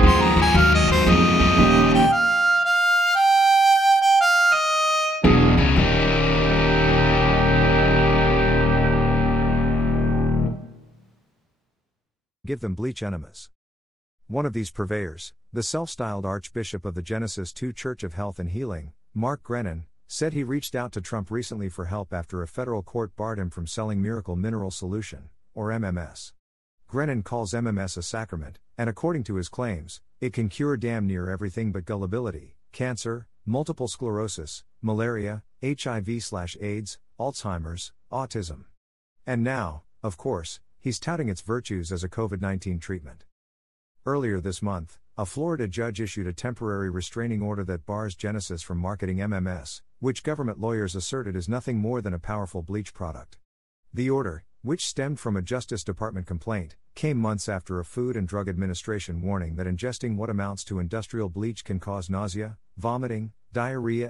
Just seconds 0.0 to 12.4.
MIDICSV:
0, 0, Header, 1, 6, 480
1, 0, Start_track
1, 0, Tempo, 520833
1, 1468, Time_signature, 4, 2, 24, 8
1, 11467, End_track
2, 0, Start_track
2, 0, Title_t, "Harmonica"
2, 0, Program_c, 0, 22
2, 57, Note_on_c, 0, 84, 84
2, 201, Note_on_c, 0, 82, 83
2, 215, Note_off_c, 0, 84, 0
2, 351, Note_off_c, 0, 82, 0
2, 385, Note_on_c, 0, 80, 95
2, 525, Note_on_c, 0, 77, 88
2, 539, Note_off_c, 0, 80, 0
2, 673, Note_off_c, 0, 77, 0
2, 688, Note_on_c, 0, 75, 99
2, 834, Note_off_c, 0, 75, 0
2, 842, Note_on_c, 0, 72, 97
2, 1015, Note_on_c, 0, 75, 98
2, 1029, Note_off_c, 0, 72, 0
2, 1785, Note_off_c, 0, 75, 0
2, 1791, Note_on_c, 0, 79, 88
2, 1959, Note_on_c, 0, 77, 90
2, 1973, Note_off_c, 0, 79, 0
2, 2419, Note_off_c, 0, 77, 0
2, 2440, Note_on_c, 0, 77, 94
2, 2909, Note_on_c, 0, 79, 115
2, 2923, Note_off_c, 0, 77, 0
2, 3673, Note_off_c, 0, 79, 0
2, 3704, Note_on_c, 0, 79, 94
2, 3866, Note_off_c, 0, 79, 0
2, 3878, Note_on_c, 0, 77, 98
2, 4184, Note_on_c, 0, 75, 113
2, 4197, Note_off_c, 0, 77, 0
2, 4811, Note_off_c, 0, 75, 0
2, 11467, End_track
3, 0, Start_track
3, 0, Title_t, "Horn section"
3, 0, Program_c, 1, 61
3, 0, Note_on_c, 1, 60, 104
3, 0, Note_on_c, 1, 66, 84
3, 0, Note_on_c, 1, 68, 98
3, 370, Note_off_c, 1, 60, 0
3, 372, Note_off_c, 1, 66, 0
3, 374, Note_off_c, 1, 68, 0
3, 1462, Note_on_c, 1, 61, 77
3, 1464, Note_on_c, 1, 63, 66
3, 1471, Note_on_c, 1, 67, 84
3, 1876, Note_off_c, 1, 61, 0
3, 1877, Note_off_c, 1, 63, 0
3, 1881, Note_off_c, 1, 67, 0
3, 4824, Note_on_c, 1, 62, 76
3, 4828, Note_on_c, 1, 66, 74
3, 4830, Note_on_c, 1, 68, 82
3, 5237, Note_off_c, 1, 62, 0
3, 5239, Note_off_c, 1, 66, 0
3, 5240, Note_off_c, 1, 68, 0
3, 5314, Note_on_c, 1, 67, 94
3, 5316, Note_on_c, 1, 63, 87
3, 5317, Note_on_c, 1, 61, 81
3, 9595, Note_off_c, 1, 67, 0
3, 9597, Note_off_c, 1, 63, 0
3, 9598, Note_off_c, 1, 61, 0
3, 11467, End_track
4, 0, Start_track
4, 0, Title_t, "Reed electric piano"
4, 0, Program_c, 2, 4
4, 0, Note_on_c, 2, 54, 67
4, 0, Note_on_c, 2, 58, 58
4, 0, Note_on_c, 2, 60, 57
4, 0, Note_on_c, 2, 63, 56
4, 0, Note_on_c, 2, 68, 70
4, 274, Note_off_c, 2, 54, 0
4, 274, Note_off_c, 2, 58, 0
4, 274, Note_off_c, 2, 60, 0
4, 276, Note_off_c, 2, 63, 0
4, 278, Note_off_c, 2, 68, 0
4, 981, Note_on_c, 2, 54, 66
4, 982, Note_on_c, 2, 58, 60
4, 985, Note_on_c, 2, 60, 60
4, 986, Note_on_c, 2, 68, 78
4, 989, Note_on_c, 2, 63, 60
4, 1452, Note_off_c, 2, 58, 0
4, 1453, Note_off_c, 2, 63, 0
4, 1462, Note_on_c, 2, 53, 72
4, 1463, Note_on_c, 2, 58, 63
4, 1464, Note_off_c, 2, 54, 0
4, 1465, Note_on_c, 2, 63, 68
4, 1466, Note_off_c, 2, 60, 0
4, 1467, Note_off_c, 2, 68, 0
4, 1468, Note_on_c, 2, 61, 65
4, 1471, Note_on_c, 2, 67, 81
4, 1876, Note_off_c, 2, 53, 0
4, 1877, Note_off_c, 2, 58, 0
4, 1877, Note_off_c, 2, 63, 0
4, 1879, Note_off_c, 2, 61, 0
4, 1881, Note_off_c, 2, 67, 0
4, 4826, Note_on_c, 2, 54, 83
4, 4828, Note_on_c, 2, 62, 78
4, 4829, Note_on_c, 2, 59, 72
4, 4833, Note_on_c, 2, 64, 73
4, 4835, Note_on_c, 2, 68, 89
4, 5104, Note_off_c, 2, 54, 0
4, 5105, Note_off_c, 2, 62, 0
4, 5106, Note_off_c, 2, 59, 0
4, 5108, Note_off_c, 2, 64, 0
4, 5109, Note_off_c, 2, 68, 0
4, 11467, End_track
5, 0, Start_track
5, 0, Title_t, "Overdriven electric guitar"
5, 0, Program_c, 3, 29
5, 30, Note_on_c, 3, 44, 87
5, 32, Note_on_c, 3, 53, 91
5, 308, Note_off_c, 3, 44, 0
5, 309, Note_off_c, 3, 53, 0
5, 335, Note_on_c, 3, 44, 71
5, 340, Note_on_c, 3, 53, 89
5, 491, Note_off_c, 3, 44, 0
5, 493, Note_off_c, 3, 53, 0
5, 503, Note_on_c, 3, 44, 65
5, 508, Note_on_c, 3, 54, 76
5, 952, Note_off_c, 3, 44, 0
5, 954, Note_off_c, 3, 54, 0
5, 982, Note_on_c, 3, 44, 87
5, 987, Note_on_c, 3, 53, 93
5, 1263, Note_off_c, 3, 44, 0
5, 1266, Note_off_c, 3, 53, 0
5, 1282, Note_on_c, 3, 44, 66
5, 1285, Note_on_c, 3, 53, 88
5, 1444, Note_off_c, 3, 44, 0
5, 1445, Note_off_c, 3, 53, 0
5, 1460, Note_on_c, 3, 39, 69
5, 1469, Note_on_c, 3, 46, 89
5, 1875, Note_off_c, 3, 39, 0
5, 1880, Note_off_c, 3, 46, 0
5, 4830, Note_on_c, 3, 40, 84
5, 4830, Note_on_c, 3, 47, 89
5, 5106, Note_off_c, 3, 40, 0
5, 5106, Note_off_c, 3, 47, 0
5, 5137, Note_on_c, 3, 40, 70
5, 5143, Note_on_c, 3, 49, 83
5, 5290, Note_off_c, 3, 40, 0
5, 5293, Note_off_c, 3, 49, 0
5, 5299, Note_on_c, 3, 39, 81
5, 5313, Note_on_c, 3, 46, 92
5, 5318, Note_on_c, 3, 51, 96
5, 5322, Note_on_c, 3, 55, 98
5, 5331, Note_on_c, 3, 58, 88
5, 5335, Note_on_c, 3, 63, 91
5, 9617, Note_off_c, 3, 39, 0
5, 9631, Note_off_c, 3, 46, 0
5, 9636, Note_off_c, 3, 51, 0
5, 9640, Note_off_c, 3, 55, 0
5, 9649, Note_off_c, 3, 58, 0
5, 9653, Note_off_c, 3, 63, 0
5, 11467, End_track
6, 0, Start_track
6, 0, Title_t, "Upright bass"
6, 0, Program_c, 4, 32
6, 26, Note_on_c, 4, 39, 94
6, 298, Note_off_c, 4, 39, 0
6, 332, Note_on_c, 4, 39, 85
6, 485, Note_off_c, 4, 39, 0
6, 501, Note_on_c, 4, 39, 104
6, 775, Note_off_c, 4, 39, 0
6, 808, Note_on_c, 4, 39, 86
6, 962, Note_off_c, 4, 39, 0
6, 982, Note_on_c, 4, 41, 93
6, 1255, Note_off_c, 4, 41, 0
6, 1293, Note_on_c, 4, 41, 87
6, 1445, Note_off_c, 4, 41, 0
6, 1459, Note_on_c, 4, 27, 90
6, 1823, Note_off_c, 4, 27, 0
6, 4833, Note_on_c, 4, 28, 91
6, 5101, Note_off_c, 4, 28, 0
6, 5141, Note_on_c, 4, 37, 85
6, 5289, Note_off_c, 4, 37, 0
6, 5311, Note_on_c, 4, 27, 84
6, 9593, Note_off_c, 4, 27, 0
6, 11467, End_track
0, 0, End_of_file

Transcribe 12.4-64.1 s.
give them bleach enemas. One of these purveyors, the self styled Archbishop of the Genesis 2 Church of Health and Healing, Mark Grenon, said he reached out to Trump recently for help after a federal court barred him from selling Miracle Mineral Solution, or MMS. Grenon calls MMS a sacrament, and according to his claims, it can cure damn near everything but gullibility, cancer, multiple sclerosis, malaria, HIV/AIDS, Alzheimer's, autism. And now, of course, he's touting its virtues as a COVID 19 treatment. Earlier this month, a Florida judge issued a temporary restraining order that bars Genesis from marketing MMS, which government lawyers asserted is nothing more than a powerful bleach product. The order, which stemmed from a Justice Department complaint, came months after a Food and Drug Administration warning that ingesting what amounts to industrial bleach can cause nausea, vomiting, diarrhea,